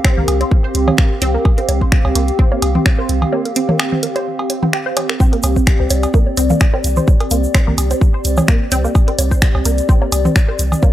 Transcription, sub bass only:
0.17 C2
0.28 C2
0.75 C2
1.22 C2
1.69 C2
2.05 C2
2.15 C2
2.62 C2
3.09 C2
5.44 C2
5.80 C2
5.90 C2
6.37 C2
6.84 C2
7.31 C2
7.67 C2
7.78 C2
8.25 C2
8.72 C2
9.19 C2
9.55 C2
9.65 C2
10.12 C2
10.59 C2

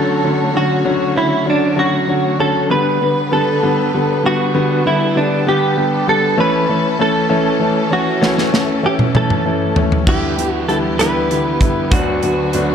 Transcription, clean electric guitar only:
Already playing: A4
0.57 F#4
1.17 E4
1.50 D4
1.79 F#4
2.40 A4
2.71 B4
3.33 A4
4.26 F#4
4.87 E4
5.17 D4
5.49 G4
6.09 A4
6.40 B4
7.01 A4
7.93 F#4
8.86 G4
9.16 A4
10.09 G4
10.50 F#4
10.69 A4
10.99 B4
11.92 F#4

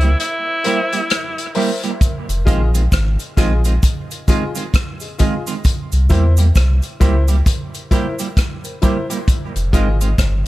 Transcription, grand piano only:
0.01 C5 E5
0.47 C5 E5
0.64 A#4 C5 E5
1.55 A#4 C5 E5
2.45 F4 G#4 D#5
3.37 F4 G#4 D#5
4.28 F4 G#4 D#5
5.01 G#4 D#5
5.18 F4 G#4 D#5
6.09 E4 A#4 C5
7.00 E4 A#4 C5
7.91 E4 A#4 C5
8.64 A#4 C5
8.82 E4 A#4 C5
9.72 F4 G#4 D#5

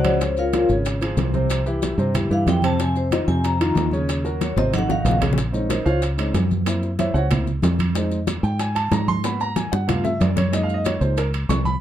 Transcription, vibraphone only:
Already playing: F#4 C5 D5 F#5
0.39 F4 A#4 C#5 F5
2.33 F5
2.49 G5
2.65 A5
2.81 G#5
2.97 C5
3.13 D#5
3.28 G#5
3.44 A#5
4.43 C#5
4.58 D#5
4.75 F#5
4.91 F5

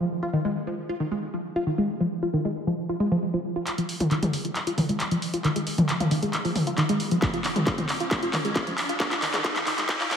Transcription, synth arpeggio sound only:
0.00 F3
0.23 F4
0.33 D#3
0.45 G#3
0.67 F3
0.89 F4
1.00 D#3
1.12 G#3
1.34 F3
1.56 F4
1.67 D#3
1.78 G#3
2.00 F3
2.23 F4
2.33 D#3
2.45 G#3
2.67 F3
2.89 F4
3.00 G#3
3.12 F3
3.34 F3
3.56 F4
3.78 F3
4.00 F4
4.11 D#3
4.23 G#3
4.45 F3
4.67 F4
4.78 D#3
4.89 G#3
5.12 F3
5.34 F4
5.45 D#3
5.56 G#3
5.78 F3
6.00 F4
6.11 D#3
6.23 G#3
6.45 F3
6.67 F4
6.78 D#3
6.89 G#3
7.12 F3
7.34 F4
7.45 D#3
7.56 G#3
7.78 F3
8.00 F4
8.23 F4
8.33 D#3
8.45 G#3
8.67 F3
8.89 F4
9.11 F4
9.22 D#3
9.34 G#3
9.56 F4
9.67 D#3
9.78 G#3
10.00 F4

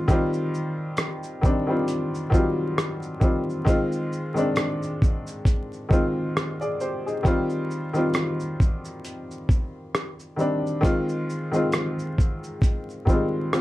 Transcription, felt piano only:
Already playing: D#3 G#3 C4 F4
0.08 D#3 G3 C4
0.12 F4
1.41 D#3 G3 C4
1.46 D4
1.67 D#3 G3 C4 F4
2.30 D#3 F#3 C4 F4
2.38 G3
3.20 D#3 G3 C4 F4
3.65 D#3 G#3 C4
3.69 F4
4.34 D#3 G#3 C4 D4
5.89 D#3 G#3 C4
5.93 F4
6.61 G#4 D5
6.81 G4 C5
7.06 D#4 G#4
7.23 D#3 G3 C4
7.27 F4
7.93 D#3 G3 C4 F4
10.36 D#3 G3 C4
10.40 D4
10.81 D#3 G#3 C4 F4
11.51 D#3 G#3 C4
11.56 F4
13.05 D#3 G3 C4
13.09 G#3 F4
13.53 C4 F4

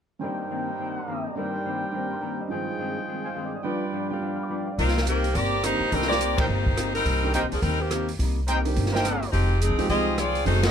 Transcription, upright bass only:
4.79 C2
5.35 G1
5.80 muted upright bass stroke
5.92 C2
6.48 G1
7.05 C2
7.43 D#2
7.52 C#2
7.62 D#2
8.19 C2
8.76 G1
9.33 F1
9.69 C2
9.79 D#2
9.89 C2
10.46 F#1

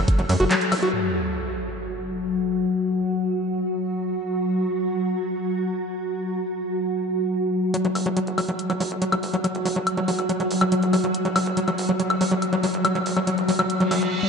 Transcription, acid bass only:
0.19 F#3
0.29 F#3
0.40 F#4
0.51 F#3
0.72 F#3
0.83 F#4
7.74 F#3
7.85 F#3
8.06 F#3
8.17 F#3
8.38 F#3
8.48 F#3
8.70 F#3
8.80 F#3
9.02 F#3
9.12 F#3
9.34 F#3
9.44 F#3
9.65 F#3
9.76 F#3
9.97 F#3
10.08 F#3
10.29 F#3
10.40 F#3
10.61 F#3
10.72 F#3
10.93 F#3
11.04 F#3
11.25 F#3
11.36 F#3
11.57 F#3
11.68 F#3
11.89 F#3
12.00 F#3
12.21 F#3
12.31 F#3
12.53 F#3
12.63 F#3
12.85 F#3
12.95 F#3
13.17 F#3
13.27 F#3
13.48 F#3
13.59 F#3
13.80 F#3
13.91 F#3

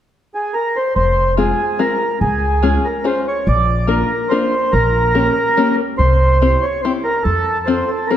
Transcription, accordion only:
0.35 G#4
0.54 A#4
0.76 C5
0.95 C5
1.39 G#4
1.80 A#4
2.21 G#4
2.85 A#4
3.05 C5
3.28 C#5
3.47 D5
3.89 A#4
4.29 C5
4.72 A#4
5.98 C5
6.62 C#5
6.82 C5
7.04 A#4
7.23 A4
7.66 C5
7.88 A4
8.07 A#4

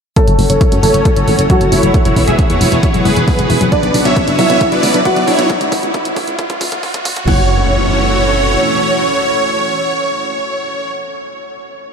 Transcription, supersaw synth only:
0.16 A4 C#5
0.50 A4 C#5
0.83 A4 C#5
1.16 A4 C#5
1.50 A4 C#5
1.72 E4 C#5
2.05 E4 C#5
2.28 G#4 E5
2.50 E4 C#5
2.83 E4 C#5
3.05 G#4 B4
3.28 G#4 B4
3.72 B4 D5
4.05 C#5 E5
4.39 C#5 E5
4.72 B4 D5
5.05 B4 D5
5.28 E4 C#5
7.28 C#5

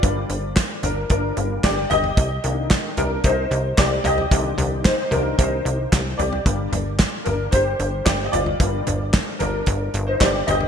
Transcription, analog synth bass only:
0.03 G1
0.30 G1
0.83 G1
1.10 G1
1.37 G1
1.64 G1
1.91 G1
2.17 C2
2.44 C2
2.98 C2
3.24 C2
3.51 C2
3.78 C2
4.04 C2
4.31 C2
4.58 C2
5.11 C2
5.39 C2
5.65 C2
5.93 C2
6.19 C2
6.46 G1
6.72 G1
7.26 G1
7.53 G1
7.80 G1
8.07 G1
8.34 G1
8.60 G1
8.87 G1
9.41 G1
9.67 G1
9.94 G1
10.21 G1
10.48 G1

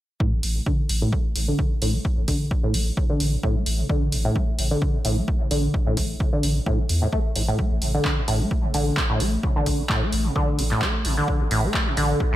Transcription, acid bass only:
0.20 A2
0.33 A3
0.56 C3
0.66 D3
0.90 B2
1.02 A2
1.13 A3
1.36 C3
1.48 D3
1.71 B2
1.82 A2
1.94 A3
2.17 C3
2.28 D3
2.51 B2
2.63 A2
2.74 A3
2.97 C3
3.10 D3
3.33 B2
3.43 A2
3.56 A3
3.79 C3
3.89 D3
4.12 B2
4.25 A2
4.36 A3
4.59 C3
4.71 D3
4.94 B2
5.05 A2
5.17 A3
5.40 C3
5.51 D3
5.74 B2
5.87 A2
5.97 A3
6.20 C3
6.33 D3
6.56 B2
6.66 A2
6.79 A3
7.02 A2
7.13 A3
7.36 A2
7.48 A2
7.59 A3
7.82 C3
7.94 D3
8.17 B2
8.28 A2
8.40 A3
8.64 C3
8.74 D3
8.97 B2
9.10 A2
9.20 A3
9.44 C3
9.56 D3
9.79 B2
9.90 A2
10.02 A3
10.25 C3
10.36 D3
10.59 B2
10.71 A2
10.82 A3
11.05 C3
11.17 D3
11.40 B2
11.51 A2
11.63 A3
11.87 C3
11.97 D3
12.20 B2

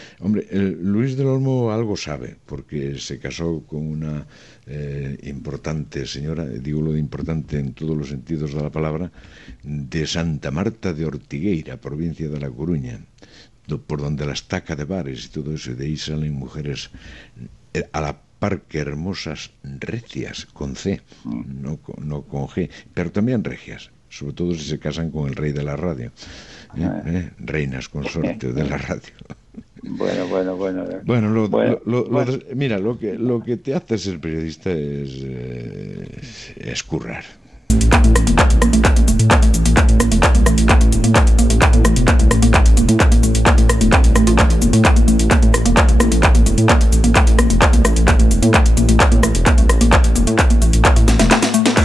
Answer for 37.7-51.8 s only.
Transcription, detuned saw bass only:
37.81 A1
38.04 A2
38.16 A1
38.27 E1
38.50 C2
38.62 A1
38.73 A1
38.96 A1
39.08 E1
39.19 A2
39.54 A1
39.66 A1
39.89 A2
40.00 A1
40.12 E1
40.35 C2
40.46 A1
40.58 A1
40.81 A1
40.93 E1
41.04 A2
41.39 A1
41.50 A1
41.73 A2
41.85 A1
41.96 E1
42.19 C2
42.31 A1
42.43 A1
42.66 A1
42.77 E1
42.89 A2
43.23 A1
43.35 A1
43.58 A2
43.69 A1
43.81 E1
44.04 C2
44.16 A1
44.27 A1
44.50 A1
44.62 E1
44.73 A2
45.08 A1
45.19 A1
45.42 A2
45.54 A1
45.65 E1
45.89 C2
46.00 A1
46.12 A1
46.35 A1
46.46 E1
46.58 A2
46.92 A1
47.04 A1
47.27 A2
47.39 A1
47.50 E1
47.73 C2
47.85 A1
47.96 A1
48.19 A1
48.31 E1
48.42 A2
48.77 A1
48.89 A1
49.12 A2
49.23 A1
49.35 E1
49.58 C2
49.69 A1
49.81 A1
50.04 A1
50.15 E1
50.27 A2
50.62 A1
50.73 A1
50.96 A2
51.08 A1
51.19 E1

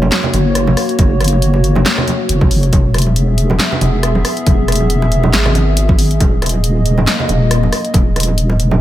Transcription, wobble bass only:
Already playing: F#1
0.33 F#1
0.99 F#1
2.29 F#1
2.73 E1
3.81 E1
4.47 E1
5.33 G#1
6.20 D#1
7.29 D#1
7.94 D#1

